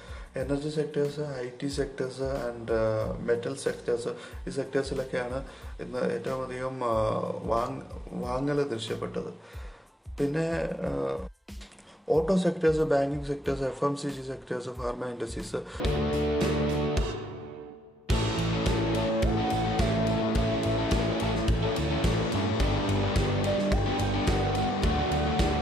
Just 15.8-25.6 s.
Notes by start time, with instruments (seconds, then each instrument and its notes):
15.84 picked electric bass D2, overdriven electric guitar D3 A3 D4 F#4, soft synth lead A4, kick, closed hi-hat
16.12 picked electric bass D2, overdriven electric guitar A3 D4 F#4, closed hi-hat
16.40 picked electric bass D2, overdriven electric guitar D3 A3 D4 F#4, snare, closed hi-hat
16.68 overdriven electric guitar A3 D4 F#4, closed hi-hat
16.97 kick, crash
18.10 picked electric bass A1, overdriven electric guitar A2 E3 A3 C#4 E4 A4, kick, crash, tambourine
18.38 picked electric bass A1, ride
18.53 overdriven electric guitar A3 C#4 E4 A4
18.66 picked electric bass A1, overdriven electric guitar A2 E3 A3 C#4 E4 A4, kick, snare, ride, tambourine
18.94 overdriven electric guitar A2 E3 A3 C#4 E4 A4, soft synth lead C#5, ride, tambourine
19.09 muted overdriven electric guitar stroke
19.22 picked electric bass A1, soft synth lead F#5, kick, ride, tambourine
19.37 overdriven electric guitar A3 C#4 E4 A4
19.50 picked electric bass A1, overdriven electric guitar E3 A3 C#4 E4, muted overdriven electric guitar stroke, ride, tambourine
19.65 overdriven electric guitar A3 C#4 E4 A4
19.79 picked electric bass A1, overdriven electric guitar A2 E3 A3 C#4 E4 A4, soft synth lead E5, kick, snare, ride, tambourine
20.07 overdriven electric guitar E3 A3 C#4 E4 A4, ride, tambourine
20.22 overdriven electric guitar A3 C#4 A4, muted overdriven electric guitar stroke
20.34 picked electric bass A1, overdriven electric guitar A2 E3 A3 C#4 E4 A4, soft synth lead E5, kick, ride, tambourine
20.63 picked electric bass A1, ride
20.78 overdriven electric guitar A3 C#4 E4 A4
20.91 picked electric bass A1, overdriven electric guitar A2 E3 A3 C#4 E4, kick, snare, ride, tambourine
20.95 overdriven electric guitar A4
21.20 picked electric bass A1, overdriven electric guitar A2 E3 A3 C#4 E4 A4, ride
21.34 muted overdriven electric guitar stroke, snare
21.48 picked electric bass A1, kick, ride, tambourine
21.62 overdriven electric guitar A3 C#4 E4 A4
21.75 picked electric bass D2, overdriven electric guitar E3 A3 C#4 E4, muted overdriven electric guitar stroke, ride, tambourine
21.89 overdriven electric guitar C#4 E4 A4
21.93 overdriven electric guitar A3
22.04 picked electric bass A1, overdriven electric guitar A2 E3 A3 C#4 E4 A4, kick, snare, ride, tambourine
22.32 picked electric bass G2, overdriven electric guitar E3 A3 C#4 E4 A4, ride, tambourine
22.46 overdriven electric guitar A3 C#4 A4, muted overdriven electric guitar stroke
22.60 picked electric bass G1, overdriven electric guitar G2 D3 G3 B3 D4 G4, kick, ride, tambourine
22.89 picked electric bass G1, ride
23.04 overdriven electric guitar G3 B3 D4 G4
23.15 picked electric bass G1, overdriven electric guitar G2 D3 G3 B3 D4 G4, kick, snare, ride, tambourine
23.43 overdriven electric guitar G2 D3 G3 B3 D4 G4, soft synth lead D5, ride, tambourine
23.59 muted overdriven electric guitar stroke, snare
23.70 picked electric bass G1, soft synth lead G5, kick, ride, tambourine
23.86 overdriven electric guitar G3 B3 D4 G4
23.99 picked electric bass G1, overdriven electric guitar D3 G3 B3, muted overdriven electric guitar stroke, ride, tambourine
24.03 overdriven electric guitar D4
24.14 overdriven electric guitar G3 B3 D4 G4
24.27 picked electric bass G1, overdriven electric guitar G2 D3 G3 B3 D4, soft synth lead F#5, kick, snare, ride, tambourine
24.31 overdriven electric guitar G4
24.55 overdriven electric guitar D3 G3 B3 D4, ride, tambourine
24.59 overdriven electric guitar G4
24.70 overdriven electric guitar G3 B3 D4 G4, muted overdriven electric guitar stroke
24.82 picked electric bass D2, overdriven electric guitar D3 F#3 A3 D4, soft synth lead F#5, kick, ride, tambourine
24.87 overdriven electric guitar F#4
25.11 picked electric bass D2, ride
25.26 overdriven electric guitar F#3 A3 D4 F#4
25.38 picked electric bass D2, overdriven electric guitar D3 F#3 A3 D4 F#4, kick, snare, ride, tambourine